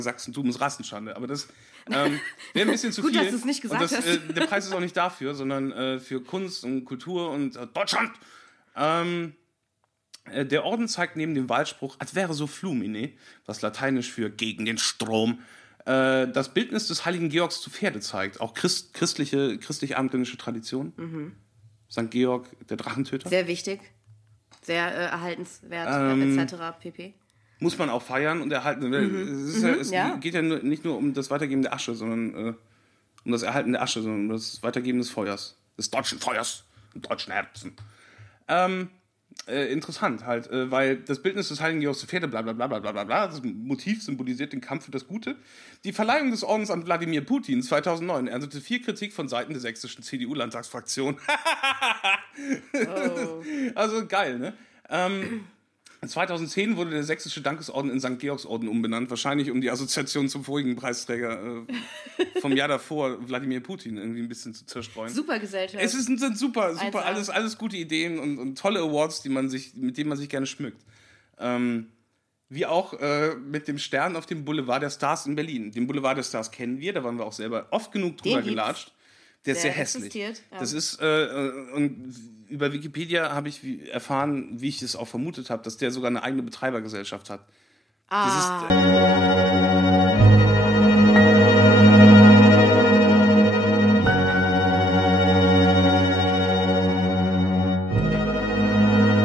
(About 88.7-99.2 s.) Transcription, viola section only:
88.70 90.15 C#4 medium
88.70 90.15 A#4 soft
90.18 94.02 B3 medium
90.18 94.02 A#4 medium
94.05 97.69 C#4 soft
94.05 97.69 A#4 soft
97.93 99.25 B3 soft
97.93 99.25 A#4 soft

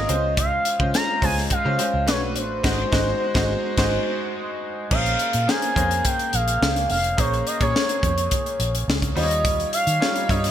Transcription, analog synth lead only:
0.00 0.34 D#5 loud
0.38 0.91 F5 loud
0.95 1.21 A#5 loud
1.24 1.36 G#5 medium
1.52 2.04 F5 medium
2.08 2.21 C#5 medium
2.37 4.59 C5 medium
4.92 5.50 F5 loud
5.49 6.07 G#5 loud
6.06 6.36 G5 loud
6.34 6.90 F5 loud
6.91 7.20 F5 medium
7.19 7.47 C#5 loud
7.47 7.60 D#5 medium
7.62 8.70 C#5 medium
9.17 9.69 D#5 medium
9.74 10.32 F5 medium
10.30 10.51 D#5 medium

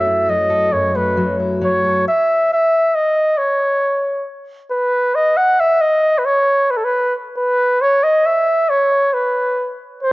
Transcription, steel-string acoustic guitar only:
0.00 0.70 F#2 medium
0.00 0.28 F#3 medium
0.00 0.94 A3 medium
0.00 0.49 A4 medium
0.07 0.70 E4 medium
0.29 1.17 F#3 medium
0.50 0.70 A4 medium
0.72 2.03 F#2 medium
0.95 2.06 A3 medium
1.17 1.60 F#3 medium
1.40 2.03 E4 medium
1.61 2.03 F#3 medium
1.85 2.04 A4 medium

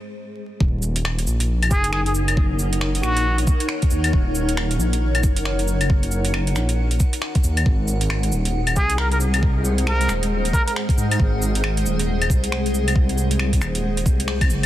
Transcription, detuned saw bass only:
0.60 1.26 D#1 loud
1.27 1.73 A#1 medium
1.71 3.02 F#1 medium
3.03 3.46 A#1 loud
3.91 4.12 D#2 medium
4.13 4.78 D#1 loud
4.79 5.25 A#1 medium
5.24 6.55 F#1 medium
6.56 6.99 A#1 medium
7.44 7.65 D#2 loud
7.66 8.31 G#1 loud
8.32 8.78 D#1 medium
8.77 10.08 C2 medium
10.09 10.52 D#1 medium
10.97 11.18 G#2 medium
11.20 11.85 G#1 loud
11.86 12.31 D#1 loud
12.30 13.61 C2 medium
13.62 14.07 D#1 medium
14.06 14.51 C2 medium
14.50 14.65 F#1 medium

